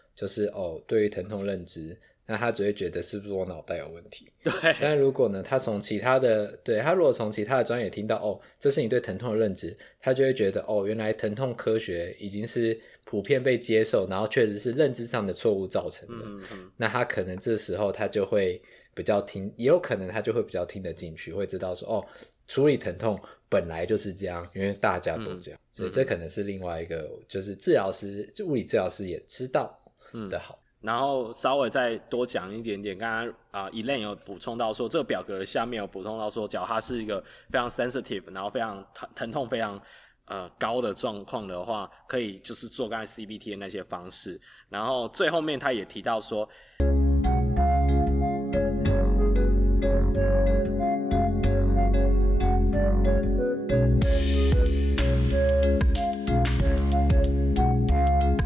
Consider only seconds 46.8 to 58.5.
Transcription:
46.80 47.20 C#2 loud
46.80 48.82 C#3 medium
46.80 46.95 G#3 medium
46.80 46.96 C#4 medium
46.80 53.98 C#4 medium
46.80 46.96 F4 medium
46.80 48.82 F4 medium
46.80 46.96 G#4 medium
46.80 48.82 G#4 medium
47.24 47.52 B1 medium
47.24 47.45 G#3 medium
47.24 47.45 C#4 medium
47.24 47.45 F4 medium
47.24 47.45 G#4 medium
47.24 47.39 F#5 medium
47.56 47.99 C#2 loud
47.56 48.04 F5 loud
47.88 48.10 G#3 medium
47.88 48.10 C#4 medium
47.88 48.10 F4 medium
47.88 48.10 G#4 medium
48.07 48.19 C#2 medium
48.21 48.36 F5 medium
48.53 48.81 F1 medium
48.53 48.74 G#3 medium
48.53 48.74 C#4 medium
48.53 48.74 F4 medium
48.53 48.74 G#4 medium
48.53 48.68 C#5 medium
48.85 49.78 F#1 loud
48.85 49.31 G#3 medium
48.85 53.98 G#3 medium
48.85 49.31 C#4 medium
48.85 53.98 F#4 medium
48.85 49.32 F#4 medium
48.85 49.32 G#4 loud
48.85 49.00 C#5 loud
49.18 49.33 G#4 medium
49.36 49.53 G#3 medium
49.36 49.54 C#4 medium
49.36 49.54 F#4 medium
49.36 49.54 G#4 medium
49.36 49.47 B4 medium
49.82 50.10 F1 medium
49.82 50.03 G#3 medium
49.82 50.03 C#4 medium
49.82 50.03 F#4 medium
49.82 50.03 G#4 medium
49.82 49.97 C#5 medium
50.14 50.57 F#1 medium
50.14 50.62 C#5 loud
50.46 50.68 G#3 medium
50.46 50.68 C#4 medium
50.46 50.68 F#4 medium
50.46 50.68 G#4 medium
50.65 50.77 F#1 medium
50.79 50.94 F5 medium
51.11 51.39 F1 medium
51.11 51.32 G#3 medium
51.11 51.32 C#4 medium
51.11 51.32 F#4 medium
51.11 51.32 G#4 medium
51.11 51.26 F5 medium
51.43 52.36 F#1 loud
51.43 51.89 G#3 medium
51.43 51.89 C#4 medium
51.43 51.90 F#4 medium
51.43 51.90 G#4 medium
51.43 51.59 C#5 loud
51.76 51.91 F5 medium
51.94 52.12 G#3 medium
51.94 52.12 C#4 medium
51.94 52.12 F#4 medium
51.94 52.12 G#4 medium
51.94 52.06 C#5 medium
52.40 52.68 F1 medium
52.40 52.61 G#3 medium
52.40 52.61 C#4 medium
52.40 52.61 F#4 medium
52.40 52.61 G#4 medium
52.40 52.55 F#5 medium
52.73 53.15 F#1 loud
52.73 52.88 D5 medium
53.05 53.26 G#3 medium
53.05 53.26 C#4 medium
53.05 53.26 F#4 medium
53.05 53.26 G#4 medium
53.05 53.20 C#5 medium
53.23 53.35 F#1 medium
53.37 53.52 B4 medium
53.69 53.97 B1 medium
53.69 53.90 G#3 medium
53.69 53.90 C#4 medium
53.69 53.90 F#4 medium
53.69 53.90 G#4 medium
53.69 53.84 C#5 medium
54.02 54.95 C#2 loud
54.02 54.48 G#3 medium
54.02 54.48 C#4 medium
54.02 54.48 F4 medium
54.02 54.48 G#4 loud
54.02 54.17 C#5 loud
54.02 kick loud
54.02 closed hi-hat medium
54.02 crash loud
54.20 closed hi-hat medium
54.34 54.49 G#4 medium
54.34 closed hi-hat medium
54.52 54.70 G#3 medium
54.52 54.70 C#4 medium
54.52 54.70 F4 medium
54.52 54.70 G#4 medium
54.52 54.64 B4 medium
54.52 kick loud
54.66 closed hi-hat medium
54.98 55.26 B1 loud
54.98 55.19 C#4 medium
54.98 55.19 F4 medium
54.98 55.20 G#4 medium
54.98 55.13 C#5 medium
54.98 snare loud
54.98 clap loud
54.98 closed hi-hat medium
55.31 55.74 C#2 medium
55.31 55.78 C#5 loud
55.31 closed hi-hat medium
55.49 closed hi-hat medium
55.63 55.84 G#3 medium
55.63 55.84 C#4 medium
55.63 55.84 F4 medium
55.63 55.84 G#4 medium
55.63 closed hi-hat medium
55.81 55.93 C#2 loud
55.81 kick medium
55.81 cross-stick loud
55.95 56.10 F5 medium
55.95 snare medium
55.95 closed hi-hat medium
56.13 closed hi-hat medium
56.27 56.55 B1 loud
56.27 56.48 G#3 medium
56.27 56.48 C#4 medium
56.27 56.48 F4 medium
56.27 56.49 G#4 medium
56.27 56.42 F5 medium
56.27 closed hi-hat medium
56.45 snare loud
56.45 clap medium
56.59 57.53 C#2 loud
56.59 57.06 G#3 loud
56.59 57.06 C#4 medium
56.59 57.06 F4 medium
56.59 57.06 G#4 loud
56.59 56.75 C#5 loud
56.59 kick loud
56.59 closed hi-hat medium
56.78 closed hi-hat medium
56.92 57.07 F5 medium
56.92 closed hi-hat medium
57.10 57.28 G#3 medium
57.10 57.28 C#4 medium
57.10 57.28 F4 medium
57.10 57.28 G#4 medium
57.10 57.22 C#5 medium
57.10 kick loud
57.24 closed hi-hat medium
57.56 57.84 B1 medium
57.56 57.77 G#3 medium
57.56 57.77 C#4 medium
57.56 57.77 F4 medium
57.56 57.78 G#4 medium
57.56 57.71 F#5 medium
57.56 closed hi-hat medium
57.89 58.32 C#2 loud
57.89 58.36 F5 loud
57.89 closed hi-hat medium
58.07 closed hi-hat medium
58.21 58.42 G#3 medium
58.21 58.42 C#4 medium
58.21 58.42 F4 medium
58.21 58.42 G#4 medium
58.21 closed hi-hat medium
58.39 58.46 C#2 loud
58.39 kick medium
58.39 cross-stick loud

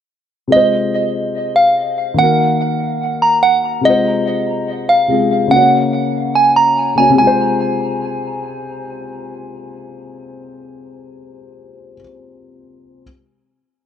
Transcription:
0.48 2.13 C3 medium
0.48 2.14 G#3 medium
0.52 2.16 F4 medium
0.52 2.17 C5 medium
0.52 1.52 D#5 loud
1.56 2.15 F5 medium
2.14 3.80 D#3 medium
2.14 3.81 A#3 medium
2.19 3.83 F#4 medium
2.19 3.19 F#5 loud
2.23 3.84 A#4 medium
3.22 3.39 A#5 medium
3.43 3.59 F#5 medium
3.81 5.06 C3 medium
3.81 5.07 G#3 medium
3.85 5.09 F4 medium
3.85 4.85 D#5 loud
3.90 5.10 C5 medium
4.89 5.48 F5 medium
5.08 5.51 C3 medium
5.08 5.51 G#3 soft
5.08 5.52 F4 soft
5.12 5.53 G#4 medium
5.48 6.92 C#3 medium
5.48 6.94 A#3 medium
5.48 6.31 F#5 medium
5.53 6.95 F#4 medium
5.53 6.97 C#5 medium
6.35 6.52 G#5 medium
6.56 6.95 A#5 medium
6.95 7.17 C#3 soft
6.95 7.18 A#3 soft
6.95 7.19 F#4 soft
6.95 7.14 G#5 medium
7.00 7.19 C#5 medium
7.10 11.93 C3 medium
7.16 11.96 G#3 medium
7.16 8.39 G#5 medium
7.21 11.99 F4 medium
7.27 12.02 C5 medium

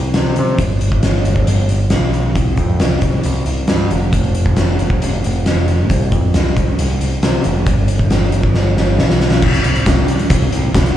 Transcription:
0.00 0.14 C2 medium
0.14 0.36 C3 medium
0.14 snare loud
0.14 closed hi-hat medium
0.36 0.57 C3 medium
0.36 closed hi-hat medium
0.58 1.00 G1 medium
0.58 kick loud
0.58 closed hi-hat medium
0.81 closed hi-hat medium
0.92 kick medium
1.03 1.25 G1 medium
1.03 snare medium
1.03 closed hi-hat medium
1.25 1.47 G1 medium
1.25 closed hi-hat medium
1.36 kick medium
1.47 1.69 G1 medium
1.47 closed hi-hat medium
1.69 1.91 G1 medium
1.69 closed hi-hat medium
1.90 2.36 B1 medium
1.90 snare medium
1.90 closed hi-hat medium
2.14 closed hi-hat soft
2.35 2.57 C2 medium
2.35 kick loud
2.35 closed hi-hat medium
2.57 2.79 F2 medium
2.57 kick medium
2.57 closed hi-hat medium
2.80 3.01 C2 medium
2.80 snare medium
2.80 closed hi-hat medium
3.01 3.23 C2 medium
3.01 kick medium
3.01 closed hi-hat medium
3.23 3.46 C2 medium
3.23 closed hi-hat medium
3.46 3.68 C2 medium
3.46 closed hi-hat medium
3.68 3.90 G2 medium
3.68 snare medium
3.68 closed hi-hat medium
3.91 4.12 F1 medium
3.91 closed hi-hat medium
4.13 4.54 F1 medium
4.13 kick loud
4.13 closed hi-hat medium
4.35 closed hi-hat medium
4.46 kick medium
4.56 4.79 F1 medium
4.56 snare loud
4.56 closed hi-hat medium
4.79 5.01 F1 medium
4.79 closed hi-hat medium
4.90 kick medium
5.02 5.23 F1 medium
5.02 closed hi-hat medium
5.24 5.45 F1 medium
5.24 closed hi-hat medium
5.46 5.90 F1 medium
5.46 snare medium
5.46 closed hi-hat medium
5.68 closed hi-hat soft
5.90 6.11 C2 medium
5.90 kick medium
5.90 closed hi-hat medium
6.12 6.33 F2 medium
6.12 kick medium
6.12 closed hi-hat medium
6.34 6.56 C2 medium
6.34 snare medium
6.34 closed hi-hat medium
6.56 6.77 C2 medium
6.56 kick medium
6.56 closed hi-hat medium
6.79 7.00 C2 loud
6.79 closed hi-hat medium
7.01 7.22 C2 medium
7.01 closed hi-hat medium
7.23 7.44 C3 medium
7.23 snare loud
7.23 closed hi-hat medium
7.44 7.66 F1 loud
7.44 closed hi-hat medium
7.66 8.08 G1 medium
7.66 kick loud
7.66 closed hi-hat medium
7.88 closed hi-hat medium
7.99 kick medium
8.10 8.32 G1 medium
8.10 snare loud
8.10 closed hi-hat medium
8.32 8.54 G1 medium
8.32 closed hi-hat medium
8.43 kick medium
8.54 8.76 G1 loud
8.54 snare medium
8.77 8.98 G1 medium
8.77 snare medium
8.99 9.42 B1 medium
8.99 snare medium
9.10 snare medium
9.20 snare medium
9.31 snare medium
9.42 9.59 C2 medium
9.42 kick loud
9.42 crash loud
9.54 closed hi-hat soft
9.64 9.81 C2 medium
9.64 closed hi-hat medium
9.75 closed hi-hat soft
9.86 10.19 C2 loud
9.86 kick loud
9.86 snare loud
9.86 closed hi-hat loud
10.08 closed hi-hat medium
10.19 closed hi-hat soft
10.30 10.47 C2 medium
10.30 kick loud
10.30 closed hi-hat loud
10.52 10.69 C2 medium
10.52 closed hi-hat medium
10.74 10.91 C2 medium
10.74 kick loud
10.74 snare loud
10.74 closed hi-hat loud
10.86 closed hi-hat medium

